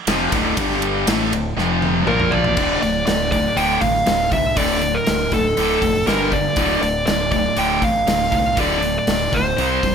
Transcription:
0.07 F1 F2 C3 F3, snare, ride
0.32 D1 D2 A2 D3, kick, ride
0.57 G1 G2 D3 G3, kick, ride
0.70 snare
0.82 ride
1.07 A1 A2 E3 A3, snare, ride
1.32 D1 D2 A2, ride
1.57 F1 F2 C3 F3, snare
1.82 high tom
2.06 A#1 A#2 F3 A#3 A#4, mid tom
2.20 mid tom
2.31 D5, floor tom
2.44 floor tom
2.56 D1 D2 A2 D3, kick, crash
2.82 D1 D2 A2 D5, open hi-hat
3.06 D1 D2 A2 D5, snare, open hi-hat
3.32 D2 A2 D5, kick, open hi-hat
3.56 D1 D2 A2 D3 G5, open hi-hat
3.81 A1 D2 A2 F5, kick, open hi-hat
4.06 D1 D2 A2, snare, open hi-hat
4.31 C2 D2 A2 E5, kick, open hi-hat
4.57 D1 D2 A2 D3 D5, kick, open hi-hat
4.82 D2 A2, open hi-hat
4.94 A#4
5.07 D1 D2 A2, snare, open hi-hat
5.32 D1 D2 A2 A4, kick, open hi-hat
5.57 D1 D2 A2 D3, open hi-hat
5.82 F1 D2 A2, kick, open hi-hat
6.07 G1 G2 D3 G3 A#4, snare, open hi-hat
6.32 G2 D3 D5, kick, open hi-hat
6.56 D1 D2 A2 D3, kick, open hi-hat
6.81 D1 D2 A2 D5, open hi-hat
7.05 D1 D2 A2 D5, snare, open hi-hat
7.31 D2 A2 D5, kick, open hi-hat
7.56 D1 D2 A2 D3 G5, open hi-hat
7.81 A1 D2 A2 F5, kick, open hi-hat
8.06 D1 D2 A2, snare, open hi-hat
8.31 C2 D2 A2 F5, kick, open hi-hat
8.55 D1 D2 A2 D3, kick, open hi-hat
8.61 D5
8.81 D2 A2, open hi-hat
8.99 D5
9.07 D1 D2 A2, snare, open hi-hat
9.32 D1 D2 A2 C5, kick, open hi-hat
9.57 C2 C3 G3 C4, open hi-hat
9.82 F1 C3 G3, kick, open hi-hat

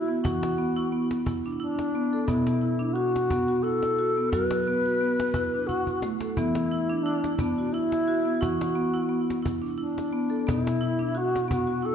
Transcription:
Already playing: E3 E4
0.08 B3
0.22 E3 E4 F#4, cajon bass
0.43 cajon slap
0.58 B3
0.76 E4
0.92 B3
1.11 cajon slap
1.26 E4, cajon bass
1.46 D4
1.60 D4 E4
1.79 cajon slap
1.95 B3
2.13 A4
2.28 B2 B3 E4, cajon bass
2.47 cajon slap
2.62 E4
2.79 D4
2.93 F#4
3.16 cajon slap
3.30 B3, cajon bass
3.48 F#4
3.63 E4 A4
3.83 cajon slap
3.99 F#4
4.18 B3
4.30 F#3 F#4 B4, cajon bass, cajon slap
4.51 cajon slap
4.68 B3
4.86 F#4
5.01 B3
5.20 cajon slap
5.34 E4, cajon bass
5.54 D4
5.67 E4 F#4, cajon bass
5.87 cajon bass
6.02 A3, cajon slap
6.21 A4, cajon slap
6.35 E3 B3 E4, cajon bass
6.55 cajon slap
6.71 E4
6.90 D4
7.03 D4 E4
7.24 cajon slap
7.39 B3 D4, cajon bass
7.58 F#4
7.73 E4
7.92 cajon slap
8.08 F#4
8.25 B3
8.41 E3 E4 F#4, cajon bass
8.61 cajon slap
8.76 B3
8.94 E4
9.09 B3
9.30 cajon slap
9.42 E4, cajon bass
9.62 D4
9.78 D4 E4
9.98 cajon slap
10.12 B3
10.30 A4
10.47 B2 B3 E4, cajon bass
10.67 cajon slap
10.81 E4
10.99 D4
11.15 F#4
11.36 cajon slap
11.48 B3 F#4, cajon bass
11.67 F#4
11.82 E4 A4

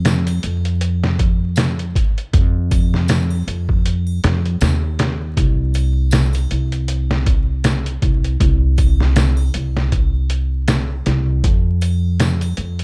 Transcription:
Already playing: F2
0.05 snare, closed hi-hat, tambourine
0.27 closed hi-hat, triangle
0.43 F2, closed hi-hat
0.65 closed hi-hat
0.81 closed hi-hat
1.04 snare
1.19 kick, closed hi-hat
1.56 snare, closed hi-hat, tambourine
1.79 closed hi-hat
1.95 kick, closed hi-hat
2.18 closed hi-hat
2.33 F2, kick, closed hi-hat
2.71 kick, closed hi-hat, triangle
2.94 snare
3.08 snare, closed hi-hat, tambourine
3.30 triangle
3.47 F2, closed hi-hat
3.69 kick
3.86 closed hi-hat
4.07 triangle
4.24 F2, snare, closed hi-hat
4.46 closed hi-hat
4.61 D#2, snare, closed hi-hat, tambourine
4.99 snare, closed hi-hat
5.37 C2, kick, closed hi-hat
5.74 closed hi-hat, triangle
6.11 snare, closed hi-hat, tambourine
6.33 closed hi-hat, triangle
6.51 C2, closed hi-hat
6.72 closed hi-hat
6.88 closed hi-hat
7.11 snare
7.26 kick, closed hi-hat
7.64 snare, closed hi-hat, tambourine
7.86 closed hi-hat
8.02 C2, kick, closed hi-hat
8.24 closed hi-hat
8.40 C2, kick, closed hi-hat
8.78 kick, closed hi-hat, triangle
9.00 snare
9.16 snare, closed hi-hat, tambourine
9.37 triangle
9.54 C2, closed hi-hat
9.77 snare
9.92 kick, closed hi-hat
10.30 closed hi-hat
10.68 snare, closed hi-hat, tambourine
11.06 C2, snare, closed hi-hat
11.44 F2, kick, closed hi-hat
11.81 closed hi-hat, triangle
12.20 snare, closed hi-hat, tambourine
12.41 closed hi-hat, triangle
12.57 F2, closed hi-hat
12.79 closed hi-hat

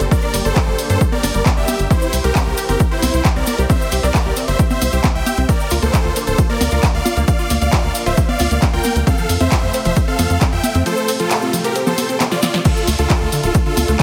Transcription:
Already playing: A#3 D4 G4, impact
0.00 G1 G3, closed hi-hat, cabasa
0.11 A#4 D5, kick, closed hi-hat, cabasa
0.22 D4, cabasa
0.34 G1 G3, open hi-hat, cabasa
0.45 G1 A4 C5, closed hi-hat, cabasa
0.56 D4, kick, clap, closed hi-hat, cabasa
0.67 G1 G3
0.79 open hi-hat, cabasa
0.90 G2 D4 A4 C5, closed hi-hat, cabasa
1.01 G3, kick, closed hi-hat, cabasa
1.12 A#4 D5, high conga
1.23 G1 D4, open hi-hat, high conga, cabasa
1.34 G1 G3, closed hi-hat, cabasa
1.46 kick, clap, closed hi-hat, high conga, cabasa
1.57 G1 D4 G4 E5
1.68 G3, open hi-hat, high conga, cabasa
1.79 G1, closed hi-hat, cabasa
1.91 C4 E4 G4 C5, kick, closed hi-hat, cabasa
2.02 C4, cabasa
2.13 C2, open hi-hat, cabasa
2.24 C2 G4 A#4, closed hi-hat, cabasa
2.35 C4, kick, clap, closed hi-hat, cabasa
2.47 C2
2.57 G4, open hi-hat, cabasa
2.69 G1 C4 G4 A#4, closed hi-hat, cabasa
2.80 kick, closed hi-hat, cabasa
2.91 E4 G4 C5
3.02 C2 C4, open hi-hat, high conga, cabasa
3.14 C2, closed hi-hat, cabasa
3.25 G4, kick, clap, closed hi-hat, cabasa
3.36 C2 C4 A#4 D5
3.47 open hi-hat, high conga, cabasa
3.58 C2 G4, closed hi-hat, cabasa
3.70 C4 C5 E5, kick, closed hi-hat, cabasa
3.82 cabasa
3.92 C2 G4, open hi-hat, cabasa
4.03 C2 C4 A#4 D5, closed hi-hat, cabasa
4.14 kick, clap, closed hi-hat, cabasa
4.26 C2 G4
4.36 C4, open hi-hat, cabasa
4.48 G1 C5 E5, closed hi-hat, cabasa
4.59 G4, kick, closed hi-hat, cabasa
4.70 C4 C5 E5, high conga, cabasa
4.82 C2, open hi-hat, high conga, cabasa
4.92 C2 G4, closed hi-hat, cabasa
5.03 C4, kick, clap, closed hi-hat, high conga, cabasa
5.15 C2 E5 G5
5.26 G4, open hi-hat, high conga, cabasa
5.37 C2 C4, closed hi-hat, cabasa
5.49 A#3 D4 F4 A#4 D5, kick, closed hi-hat, ride, cabasa
5.60 cabasa
5.70 D2 F4, open hi-hat, cabasa
5.82 D2 A#3 A4 C5, closed hi-hat, cabasa
5.94 kick, clap, closed hi-hat, ride, cabasa
6.05 D2 F4
6.16 A#3, open hi-hat, cabasa
6.27 D1 A4 C5, closed hi-hat, cabasa
6.38 F4, kick, closed hi-hat, ride, cabasa
6.50 A#3 A#4 D5
6.61 D2, open hi-hat, high conga, cabasa
6.71 D2 F4, closed hi-hat, cabasa
6.83 A#3, kick, clap, closed hi-hat, ride, cabasa
6.94 D2 D5 F5
7.05 F4, open hi-hat, high conga, cabasa
7.17 D2 A#3, closed hi-hat, cabasa
7.28 D5 F5, kick, closed hi-hat, ride, cabasa
7.39 F4, cabasa
7.50 D2 A#3, open hi-hat, cabasa
7.61 D2 D5 F5, closed hi-hat, cabasa
7.72 F4, kick, clap, closed hi-hat, ride, cabasa
7.84 D2 A#3
7.95 open hi-hat, cabasa
8.06 D1 F4 C5 E5, closed hi-hat, cabasa
8.17 A#3, kick, closed hi-hat, ride, cabasa
8.29 D5 F5, high conga
8.39 D2 F4, open hi-hat, high conga, cabasa
8.51 D2 A#3, closed hi-hat, cabasa
8.62 kick, clap, closed hi-hat, ride, high conga, cabasa
8.73 D2 F4 A#4 G5
8.84 A#3, open hi-hat, high conga, cabasa
8.96 D2, closed hi-hat, cabasa
9.07 A3 C4 A4 F5, kick, closed hi-hat, ride, cabasa
9.18 F3, cabasa
9.29 F2, open hi-hat, cabasa
9.40 F2 C4 C5 E5, closed hi-hat, cabasa
9.52 F3, kick, clap, closed hi-hat, ride, cabasa
9.63 F2
9.73 C4, open hi-hat, cabasa
9.85 F1 F3 C5 E5, closed hi-hat, cabasa
9.96 kick, closed hi-hat, ride, cabasa
10.08 C4 A4 F5
10.19 F2 F3, open hi-hat, high conga, cabasa
10.30 F2, closed hi-hat, cabasa
10.41 C4, kick, clap, closed hi-hat, ride, cabasa
10.53 F2 F3 E5 G5
10.64 open hi-hat, high conga, cabasa
10.74 F2 C4, closed hi-hat, cabasa
10.86 F3 G4 A4 C5, closed hi-hat, ride, cabasa
10.97 cabasa
11.08 C4, open hi-hat, cabasa
11.19 F3 F4 A4, closed hi-hat, cabasa
11.31 clap, closed hi-hat, ride, cabasa
11.42 C4, cabasa
11.53 F3, open hi-hat, cabasa
11.64 G4 A#4, closed hi-hat, cabasa
11.75 C4, closed hi-hat, ride, cabasa
11.87 F3 A4 C5, high conga, cabasa
11.98 open hi-hat, high conga, cabasa
12.09 C4, closed hi-hat, cabasa
12.20 F3, clap, closed hi-hat, ride, high conga, cabasa
12.31 F4 D5, snare, cabasa
12.42 C4, snare, open hi-hat, high conga, cabasa
12.54 F3, snare, closed hi-hat, cabasa
12.65 D3 D4 E4 F4 A4, kick, closed hi-hat, crash, ride, cabasa
12.77 cabasa
12.87 D2 A3, open hi-hat, cabasa
12.98 D2 D3 F4 A4, closed hi-hat, cabasa
13.10 kick, clap, closed hi-hat, ride, cabasa
13.21 D2 A3
13.32 D3, open hi-hat, cabasa
13.43 D1 F4 A4, closed hi-hat, cabasa
13.54 A3, kick, closed hi-hat, ride, cabasa
13.66 D3 F4 A4
13.77 D2, open hi-hat, high conga, cabasa
13.88 D2 A3, closed hi-hat, cabasa

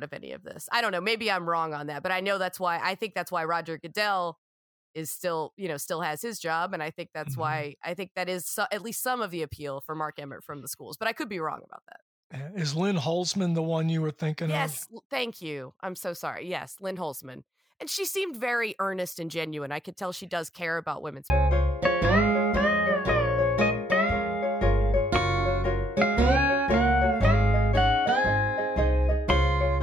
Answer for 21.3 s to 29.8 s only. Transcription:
Already playing: C#2 C4 G#5
21.31 F4 G#4 C#5
21.51 F4 G#4 C5 C#5
21.83 F3 F4 G#4 C#5
22.01 G#1 G#3 F4 G#4 C5 C#5 F5
22.35 F4 G#4 C#5
22.53 F2 G#3 F4 G#4 C5 C#5 D#5
22.86 F4 G#4 C#5
23.05 A#1 F3 F4 G#4 A#4 C#5
23.38 F4 G#4 C#5
23.58 G#3 F4 G#4 A#4 C#5 D#5
23.90 G#3 F4 G#4 C#5 F5
24.09 F2 F4 G#4 A#4 C#5
24.42 F4 G#4 C#5
24.61 G1 F4 G#4 A#4 C#5
24.94 F4 G#4 C#5
25.12 F#1 F4 F#4 A#4 C#5 C#6
25.45 F4 F#4 C#5
25.64 F4 F#4 A#4 C#5
25.97 G#3 F4 F#4 C#5
26.02 F5
26.16 C#2 C#4 F4 F#4 A#4 C#5
26.22 G#5
26.49 F4 F#4 C#5
26.68 C#2 A#3 F4 F#4 A#4 C#5
26.74 F#5
27.01 F4 F#4 C#5
27.06 A3
27.11 F5
27.20 G#1 G#3 D#4 G#4 C#5 D#5
27.25 F5
27.54 D#4 G#4 D#5
27.73 C#4 D#4 G#4 C#5 D#5
27.77 F#5
28.06 C4 D#4 G#4 D#5 G#5
28.24 G#1 D#4 G#4 C5 D#5
28.57 D#4 G#4 D#5
28.76 C2 D#4 G#4 C5 D#5
29.09 D#4 G#4 D#5
29.28 C#2 F4 G#4 C5 C#5 C6
29.60 F4 G#4 C#5

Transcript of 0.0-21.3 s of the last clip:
of any of this. I don't know. Maybe I'm wrong on that, but I know that's why I think that's why Roger Goodell is still, you know, still has his job. And I think that's mm-hmm. why I think that is so, at least some of the appeal for Mark Emmert from the schools, but I could be wrong about that. Is Lynn Holzman the one you were thinking yes, of? Yes, thank you. I'm so sorry. Yes, Lynn Holzman. And she seemed very earnest and genuine. I could tell she does care about women's